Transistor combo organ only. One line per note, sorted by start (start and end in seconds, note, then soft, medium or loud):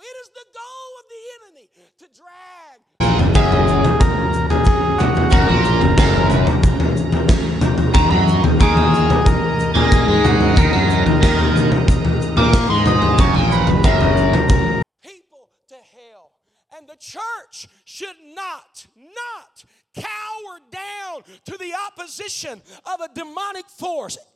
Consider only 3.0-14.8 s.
3.35 4.03 G#4 medium
4.00 4.46 A#4 medium
4.50 5.01 G#4 medium
4.98 5.33 F#4 medium
5.33 6.27 A#4 medium
8.63 9.29 G#4 loud
9.26 9.72 A#4 loud
9.77 10.27 G#4 medium
10.25 10.58 F#4 medium
10.59 11.52 A#4 medium
12.87 13.20 D#5 medium
13.20 13.35 C#5 loud
13.52 13.86 B4 medium
13.84 14.48 A#4 medium
14.50 14.83 A#4 medium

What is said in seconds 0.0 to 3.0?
It is the goal of the enemy to drag